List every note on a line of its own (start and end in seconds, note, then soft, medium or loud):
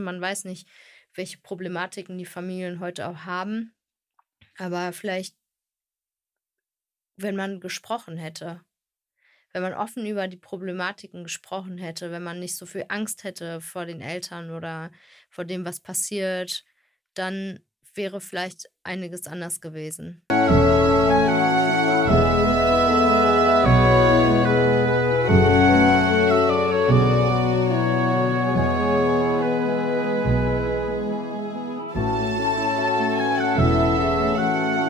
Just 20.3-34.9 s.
20.30 22.13 A2 medium
20.30 20.49 A3 soft
20.30 20.74 A3 soft
20.30 22.10 A3 medium
20.30 22.06 C#4 medium
20.30 20.49 E4 soft
20.30 22.33 E4 soft
20.30 21.55 A4 soft
20.30 21.02 C#5 soft
20.30 22.05 C#5 soft
20.30 21.29 E5 soft
20.30 20.48 F#5 medium
20.30 20.49 F#5 medium
20.30 20.50 F#5 medium
20.48 21.14 E1 medium
20.48 21.14 E2 medium
20.48 22.13 E3 soft
20.48 20.68 C#4 soft
20.48 21.30 A4 medium
20.48 21.09 E5 medium
20.48 21.12 E5 medium
20.68 20.89 E4 soft
20.76 22.13 A3 soft
20.88 21.09 C#4 medium
21.03 21.82 C#5 soft
21.08 21.29 A3 soft
21.08 21.29 G#5 medium
21.08 21.30 G#5 medium
21.08 21.32 G#5 medium
21.27 21.49 E3 soft
21.27 21.69 F#4 medium
21.27 22.88 E5 soft
21.27 22.09 F#5 medium
21.27 22.10 F#5 medium
21.49 21.69 A3 medium
21.56 22.13 A4 soft
21.68 21.89 C#4 medium
21.68 22.09 E4 medium
21.84 22.13 C#5 soft
21.89 22.09 E4 medium
22.08 22.73 E1 medium
22.08 22.73 E2 medium
22.08 25.32 E2 medium
22.08 22.27 E3 medium
22.08 22.28 G#3 medium
22.08 25.10 G#3 medium
22.08 25.13 B3 medium
22.08 22.48 G#4 medium
22.08 25.28 B4 medium
22.08 23.67 E5 loud
22.08 23.63 E5 medium
22.08 23.67 E5 medium
22.29 22.49 G#3 medium
22.37 23.91 G#3 soft
22.46 22.69 B3 medium
22.46 22.87 B4 medium
22.64 23.39 B4 medium
22.69 22.88 E4 medium
22.87 23.07 B3 medium
22.87 23.26 A4 medium
22.87 24.45 E5 medium
23.07 23.27 G#3 medium
23.14 24.72 G#4 soft
23.25 23.47 E3 medium
23.25 23.65 G#4 medium
23.41 24.18 B4 soft
23.46 23.66 G#3 medium
23.64 24.30 B1 medium
23.64 24.29 B2 medium
23.64 25.33 B2 medium
23.64 23.84 B3 medium
23.64 24.04 F#4 medium
23.64 24.46 C#5 loud
23.64 24.46 C#5 medium
23.87 24.06 E4 medium
23.93 25.33 G#3 soft
24.06 24.26 B3 medium
24.06 24.46 E4 medium
24.19 25.00 B4 medium
24.27 24.46 G#3 medium
24.44 24.66 E3 medium
24.44 24.86 G#4 medium
24.44 25.29 B4 medium
24.44 25.30 B4 medium
24.44 25.28 B4 medium
24.44 25.33 E5 medium
24.66 24.87 G#3 medium
24.74 25.33 G#4 medium
24.87 25.09 B3 medium
24.87 25.28 G#4 medium
25.01 25.32 B4 soft
25.10 25.30 E4 medium
25.27 25.94 F#1 medium
25.27 25.94 F#2 medium
25.27 26.92 F#2 medium
25.27 25.49 C#3 medium
25.27 26.58 A3 medium
25.27 25.69 A3 medium
25.27 26.59 C#4 medium
25.27 28.51 F#4 medium
25.27 25.69 A4 medium
25.27 26.03 F#5 medium
25.27 26.27 F#5 medium
25.27 26.32 F#5 medium
25.51 25.70 F#3 medium
25.56 27.15 F#3 soft
25.68 25.90 A3 soft
25.68 25.96 B4 medium
25.84 26.62 A4 soft
25.91 26.10 C#4 soft
26.08 26.30 A3 medium
26.08 26.87 A4 medium
26.08 26.92 C#5 soft
26.28 26.50 F#3 soft
26.28 26.49 E5 medium
26.28 26.51 E5 medium
26.28 26.52 E5 medium
26.37 27.97 F#4 soft
26.49 26.70 C#3 soft
26.49 26.69 D5 medium
26.49 26.73 D5 medium
26.63 26.92 A4 soft
26.68 26.89 F#3 soft
26.68 26.88 C#5 medium
26.68 26.91 C#5 medium
26.68 26.92 C#5 medium
26.88 27.54 B1 medium
26.88 27.54 B2 medium
26.88 28.59 B2 medium
26.88 27.07 D3 soft
26.88 28.50 F#3 medium
26.88 31.58 B3 medium
26.88 27.28 B3 soft
26.88 27.29 G#4 medium
26.88 27.68 D5 medium
26.88 27.42 D5 medium
26.88 27.43 D5 medium
27.10 27.30 F#3 soft
27.16 28.58 F#3 soft
27.29 27.50 B3 soft
27.29 27.70 F#4 medium
27.43 28.25 B4 soft
27.50 27.70 D4 soft
27.69 27.92 B3 soft
27.69 28.13 E4 soft
27.69 28.52 C#5 medium
27.69 28.50 C#5 medium
27.69 28.52 C#5 medium
27.69 28.58 D5 soft
27.92 28.13 F#3 soft
27.98 28.58 F#4 soft
28.13 28.34 D3 soft
28.13 28.56 F#4 soft
28.26 31.99 B4 soft
28.34 28.55 F#3 soft
28.53 29.24 E1 medium
28.53 29.24 E2 medium
28.53 28.75 E3 soft
28.53 31.99 E3 soft
28.53 31.59 G#3 soft
28.53 31.71 G#4 soft
28.53 31.54 G#4 soft
28.53 29.38 C#5 medium
28.53 29.43 C#5 medium
28.53 29.44 C#5 medium
28.77 28.98 G#3 soft
28.83 30.52 E4 soft
28.98 29.19 B3 soft
29.12 29.95 G#4 soft
29.20 29.41 E4 soft
29.39 29.62 B3 soft
29.39 31.09 B4 soft
29.39 31.11 B4 soft
29.39 31.11 B4 medium
29.39 31.09 B5 soft
29.63 29.83 G#3 soft
29.69 31.37 E5 soft
29.83 30.04 E3 soft
29.96 30.81 G#4 soft
30.04 30.25 G#3 soft
30.25 30.94 B1 soft
30.25 30.93 B2 medium
30.25 31.99 G#3 soft
30.25 30.45 B3 soft
30.47 30.68 E4 soft
30.53 34.43 E4 soft
30.67 30.89 B3 soft
30.82 31.66 G#4 soft
30.88 31.09 G#3 soft
31.09 31.31 E3 soft
31.09 31.99 B5 soft
31.31 31.53 G#3 soft
31.39 32.77 E5 soft
31.53 31.74 B3 soft
31.68 31.99 G#4 soft
31.76 31.96 E4 soft
31.94 32.61 A1 medium
31.94 32.61 A2 medium
31.94 34.89 A2 soft
31.94 32.15 E3 soft
31.94 33.58 A3 soft
31.94 32.36 C#4 soft
31.94 34.33 C#4 medium
31.94 32.34 F#4 soft
31.94 34.89 A4 soft
31.94 33.13 A5 medium
31.94 33.19 A5 medium
31.94 33.21 A5 medium
32.18 32.38 A3 soft
32.23 33.83 A3 soft
32.37 32.58 C#4 soft
32.37 32.78 E4 soft
32.51 33.31 C#5 soft
32.58 32.78 E4 soft
32.77 32.98 C#4 soft
32.77 33.56 F#4 medium
32.77 34.35 E5 soft
32.98 33.18 A3 soft
33.05 34.62 A4 soft
33.17 33.38 E3 soft
33.17 33.37 G#5 medium
33.17 33.40 G#5 medium
33.17 33.42 G#5 medium
33.32 34.09 C#5 soft
33.37 33.58 A3 soft
33.37 33.57 F#5 medium
33.37 33.59 F#5 medium
33.37 33.60 F#5 medium
33.57 34.21 E1 medium
33.57 34.21 E2 medium
33.57 34.89 E3 soft
33.57 34.38 B3 soft
33.57 33.76 C#4 soft
33.57 33.98 E4 soft
33.57 34.35 E5 medium
33.57 34.36 E5 medium
33.57 34.40 E5 medium
33.78 33.98 E4 soft
33.84 34.89 A3 soft
33.99 34.18 C#4 soft
33.99 34.38 G#4 medium
34.10 34.87 C#5 soft
34.20 34.38 A3 soft
34.36 34.58 E3 soft
34.36 34.76 A3 soft
34.36 34.89 C#4 soft
34.36 34.77 F#4 soft
34.36 34.89 E5 soft
34.36 34.89 F#5 medium
34.59 34.78 A3 soft
34.59 34.89 A4 soft
34.76 34.89 A3 soft
34.76 34.89 C#4 soft
34.76 34.89 E4 soft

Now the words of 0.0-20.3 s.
Man weiß nicht, welche Problematiken die Familien heute auch haben. Aber vielleicht, wenn man gesprochen hätte, wenn man offen über die Problematiken gesprochen hätte, wenn man nicht so viel Angst hätte vor den Eltern oder vor dem, was passiert, dann wäre vielleicht einiges anders gewesen.